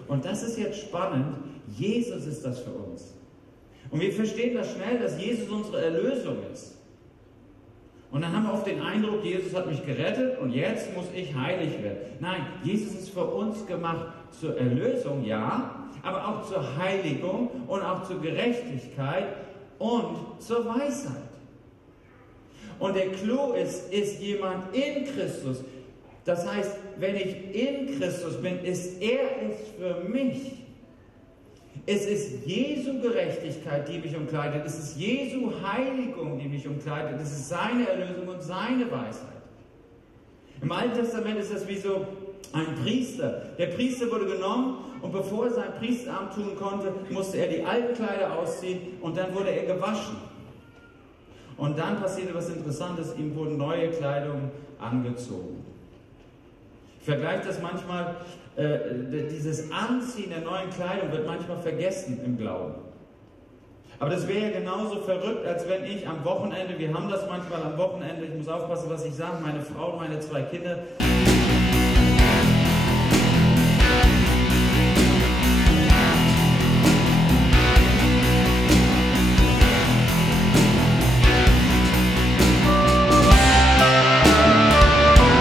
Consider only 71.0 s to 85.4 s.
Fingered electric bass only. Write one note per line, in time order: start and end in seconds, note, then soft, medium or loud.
71.01 71.18 B1 medium
71.25 71.41 B1 medium
71.48 71.65 B1 medium
71.71 71.88 B1 medium
71.96 72.12 B1 medium
72.19 72.35 E1 medium
72.41 72.57 E1 medium
72.64 72.81 E1 medium
72.87 73.04 E1 medium
73.11 73.27 E1 medium
73.34 73.50 E1 medium
73.56 73.73 E1 medium
73.81 73.97 B1 medium
74.03 74.20 B1 medium
74.25 74.42 B1 medium
74.49 74.66 B1 medium
74.72 74.89 B1 medium
74.95 75.12 B1 medium
75.18 75.35 B1 medium
75.42 75.59 B1 medium
75.67 75.83 D#2 medium
75.90 76.06 E1 medium
76.13 76.29 E1 medium
76.35 76.52 E1 medium
76.59 76.75 E1 medium
76.83 76.99 E1 medium
77.06 77.22 E1 medium
77.29 77.45 C2 medium
77.53 77.69 B1 medium
77.76 77.92 B1 medium
77.99 78.15 B1 medium
78.22 78.38 B1 medium
78.46 78.62 B1 medium
78.69 78.85 B1 medium
78.93 79.09 B1 medium
79.15 79.31 B1 medium
79.38 79.54 B1 medium
79.61 79.77 E1 medium
79.84 80.00 E1 medium
80.07 80.24 E1 medium
80.31 80.47 E1 medium
80.54 80.70 E1 medium
80.76 80.92 E1 medium
80.99 81.15 A#1 medium
81.24 81.40 B1 medium
81.47 81.63 B1 medium
81.68 81.85 B1 medium
81.92 82.08 B1 medium
82.16 82.32 B1 medium
82.38 82.55 B1 medium
82.63 82.79 B1 medium
82.85 83.01 B1 medium
83.08 83.24 B1 medium
83.32 83.52 C2 loud
83.53 83.75 C2 medium
83.75 84.21 C3 medium
84.22 84.45 D2 medium
84.46 84.69 A2 medium
84.70 84.92 D2 loud
84.94 85.15 D2 medium
85.16 85.38 E1 loud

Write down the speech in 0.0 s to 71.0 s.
Und das ist jetzt spannend. Jesus ist das für uns. Und wir verstehen das schnell, dass Jesus unsere Erlösung ist. Und dann haben wir oft den Eindruck, Jesus hat mich gerettet und jetzt muss ich heilig werden. Nein, Jesus ist für uns gemacht zur Erlösung, ja, aber auch zur Heiligung und auch zur Gerechtigkeit und zur Weisheit. Und der Clou ist, ist jemand in Christus. Das heißt, wenn ich in Christus bin, ist er es für mich. Es ist Jesu Gerechtigkeit, die mich umkleidet. Es ist Jesu Heiligung, die mich umkleidet. Es ist seine Erlösung und seine Weisheit. Im Alten Testament ist das wie so ein Priester. Der Priester wurde genommen und bevor er sein Priesteramt tun konnte, musste er die alten Kleider ausziehen und dann wurde er gewaschen. Und dann passierte was Interessantes, ihm wurden neue Kleidung angezogen. Ich vergleiche das manchmal, äh, dieses Anziehen der neuen Kleidung wird manchmal vergessen im Glauben. Aber das wäre ja genauso verrückt, als wenn ich am Wochenende, wir haben das manchmal am Wochenende, ich muss aufpassen, was ich sage, meine Frau und meine zwei Kinder